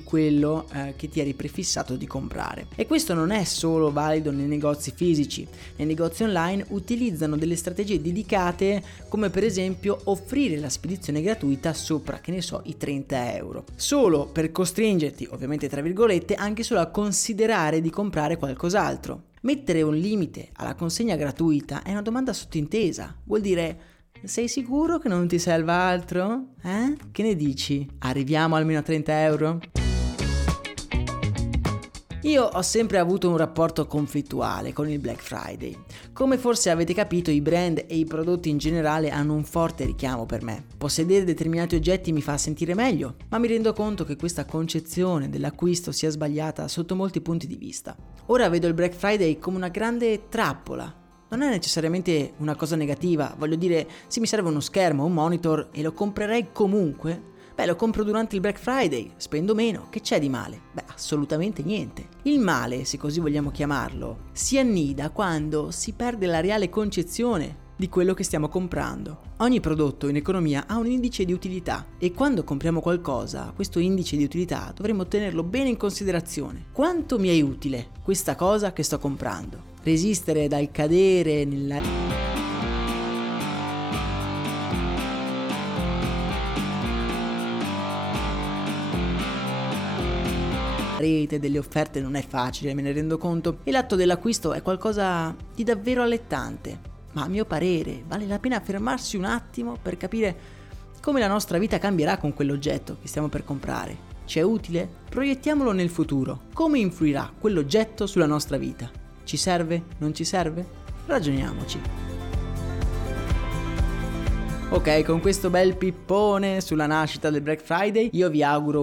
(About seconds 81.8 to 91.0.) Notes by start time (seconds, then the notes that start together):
Already playing: F2 C3 F3
81.84 kick, snare, crash, shaker
82.09 C3 G3 C4, kick, shaker
82.24 shaker
82.35 G2 D3 G3, snare, crash, shaker
82.49 shaker
82.60 A#2 F3 A#3, kick
82.87 snare, crash, shaker
83.15 shaker
83.39 G2 D3 G3, snare, crash, shaker
83.54 shaker
83.68 shaker
83.92 G2 D3 G3, kick, snare, crash, shaker
84.21 shaker
84.35 shaker
84.45 snare, crash, shaker
84.61 shaker
84.71 F2 C3 F3, kick, shaker
84.97 C3 G3 C4, snare, crash, shaker
85.27 shaker
85.49 G2 D3 G3, snare, crash, shaker
85.65 shaker
85.76 F2 C3 F3, kick, shaker
86.02 kick, snare, crash, shaker
86.19 shaker
86.29 C3 G3 C4, kick, shaker
86.45 shaker
86.56 G2 D3 G3, snare, crash, shaker
86.72 shaker
86.82 A#2 F3 A#3, kick, shaker
87.00 shaker
87.09 snare, crash, shaker
87.39 shaker
87.61 G2 D3 G3, snare, crash, shaker
87.78 shaker
87.90 shaker
88.03 shaker
88.13 G2 D3 G3, kick, snare, crash, shaker
88.43 shaker
88.56 shaker
88.67 snare, crash, shaker
88.82 shaker
88.92 F2 C3 F3, kick, shaker
89.18 C3 G3 C4, snare, crash, shaker
89.47 shaker
89.72 G2 D3 G3, snare, crash, shaker
89.98 F2 C3 F3, kick, shaker
90.25 kick, snare, crash, shaker
90.52 C3 G3 C4, kick, shaker
90.67 shaker
90.78 G2 D3 G3, snare, crash, shaker
90.93 shaker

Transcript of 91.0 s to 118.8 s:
rete delle offerte non è facile, me ne rendo conto, e l'atto dell'acquisto è qualcosa di davvero allettante. Ma a mio parere vale la pena fermarsi un attimo per capire come la nostra vita cambierà con quell'oggetto che stiamo per comprare. Ci è utile? Proiettiamolo nel futuro. Come influirà quell'oggetto sulla nostra vita? Ci serve? Non ci serve? Ragioniamoci. Ok, con questo bel pippone sulla nascita del Black Friday, io vi auguro